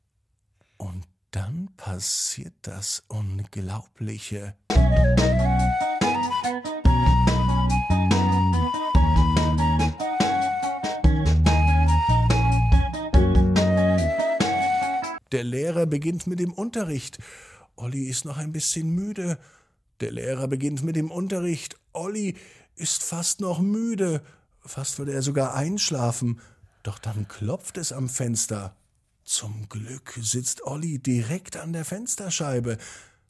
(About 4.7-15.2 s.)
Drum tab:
HH |xxxxxxxxxx|xxxxxxxxxx|xxxxxxxxxx|xxxxxxxxxx|
SD |--o---o---|-oo---o---|-oo-o-o--o|-oo---o---|
BD |oo--------|oo--------|oo--------|o-------o-|

HH |xxxxxxxxxx|
SD |--o---o---|
BD |oo--------|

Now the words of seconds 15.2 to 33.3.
Der Lehrer beginnt mit dem Unterricht. Olli ist noch ein bisschen müde. Der Lehrer beginnt mit dem Unterricht. Olli ist fast noch müde. Fast würde er sogar einschlafen. Doch dann klopft es am Fenster. Zum Glück sitzt Olli direkt an der Fensterscheibe.